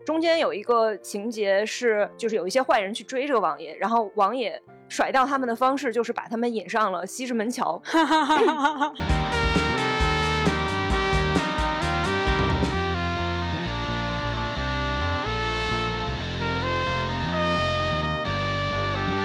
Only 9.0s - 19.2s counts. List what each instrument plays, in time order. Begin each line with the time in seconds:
Already playing: distorted electric guitar G3 A#3 D4, clean electric guitar A#4
9.07 fingered electric bass D#2, clean electric guitar D#3 G3 C4 G4 A#4, distorted electric guitar D#3, kick, closed hi-hat
9.30 fingered electric bass D#2, distorted electric guitar A#3, clean electric guitar C4 G4 A#4, trumpet A#4, closed hi-hat
9.43 kick
9.52 distorted electric guitar D#3, clean electric guitar G3 C4 G4 A#4, snare, clap, closed hi-hat
9.68 fingered electric bass C3
9.76 clean electric guitar D#3 G3 C4 G4 A#4, distorted electric guitar A#3, trumpet A4, closed hi-hat
9.97 fingered electric bass D#2, clean electric guitar G3 C4 G4 A#4, distorted electric guitar C4, kick, closed hi-hat
10.22 distorted electric guitar D#3, clean electric guitar C4 G4 A#4, closed hi-hat
10.44 clean electric guitar D#3 G3 C4 G4 A#4, distorted electric guitar A#3, trumpet G4, snare, clap, closed hi-hat
10.66 fingered electric bass G2, distorted electric guitar D#3, clean electric guitar C4 G4 A#4, closed hi-hat
10.90 clean electric guitar D#3 G3 C4 G4 A#4, distorted electric guitar D#3, trumpet G4, kick, closed hi-hat
11.13 fingered electric bass D#2, distorted electric guitar A#3, clean electric guitar C4 G4 A#4, kick, closed hi-hat
11.35 distorted electric guitar D#3, clean electric guitar G3 C4 G4 A#4, snare, clap, closed hi-hat
11.39 trumpet D#4
11.58 clean electric guitar D#3 G3 C4 G4 A#4, distorted electric guitar A#3, kick, closed hi-hat
11.81 fingered electric bass D#2, clean electric guitar G3 C4 G4 A#4, distorted electric guitar C4, trumpet F4, closed hi-hat
12.03 fingered electric bass G2, distorted electric guitar D#3, clean electric guitar C4 G4 A#4, trumpet G4, closed hi-hat
12.25 fingered electric bass C2, clean electric guitar D#3 G3 C4 G4 A#4, distorted electric guitar A#3, kick, clap
12.39 fingered electric bass C2, mid tom
12.48 distorted electric guitar D#3, clean electric guitar C4 G4 A#4, mid tom
12.63 snare
12.71 distorted electric guitar F2 C3 F3 C4, clean electric guitar F2, fingered electric bass F2, trumpet G4
12.76 distorted electric guitar F4
12.94 trumpet F4
13.18 fingered electric bass F2, clean electric guitar A#3
13.42 clean electric guitar D#4
13.53 fingered electric bass F3
13.63 fingered electric bass A#1, clean electric guitar A#2, distorted electric guitar A#2 D3 A#3 D4 F4
13.68 trumpet D4
13.87 fingered electric bass A#1, clean electric guitar A#2
14.10 clean electric guitar F3
14.23 fingered electric bass A#1
14.33 clean electric guitar A3, trumpet D4
14.55 fingered electric bass C2, distorted electric guitar C3 G3 C4 D4 G4, clean electric guitar C3, trumpet D4
15.01 fingered electric bass F2, clean electric guitar C4
15.24 fingered electric bass A#1, distorted electric guitar A#2 D3 D4 F4, clean electric guitar A#2, trumpet A4
15.48 clean electric guitar A3
15.71 fingered electric bass A#1, clean electric guitar A#2
15.94 clean electric guitar F3
16.07 fingered electric bass C2
16.17 fingered electric bass F1, distorted electric guitar F2 C3 F3 A3 C4, clean electric guitar F2
16.21 distorted electric guitar F4
16.40 clean electric guitar F2, trumpet A#4
16.63 trumpet C5
16.87 fingered electric bass F1, clean electric guitar A#3
17.09 distorted electric guitar F2 C3 F3 C4 F4, clean electric guitar D#4
17.22 fingered electric bass F2
17.33 clean electric guitar A#3, trumpet D#5
17.55 fingered electric bass F1, clean electric guitar C3
17.79 clean electric guitar D#3
17.92 fingered electric bass D#2
18.02 clean electric guitar A#3, trumpet D#5
18.25 fingered electric bass G1, distorted electric guitar G2 D3 G3 A#3 D4 G4, clean electric guitar G2, trumpet D5
18.72 fingered electric bass G1, clean electric guitar D4
18.95 trumpet G4, clean electric guitar A4
19.07 fingered electric bass G2
19.17 distorted electric guitar G2 D3 G3 A#3 D4 G4, clean electric guitar D4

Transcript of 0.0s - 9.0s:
中间有一个情节是，就是有一些坏人去追这个王爷，然后王爷甩掉他们的方式就是把他们引上了西直门桥。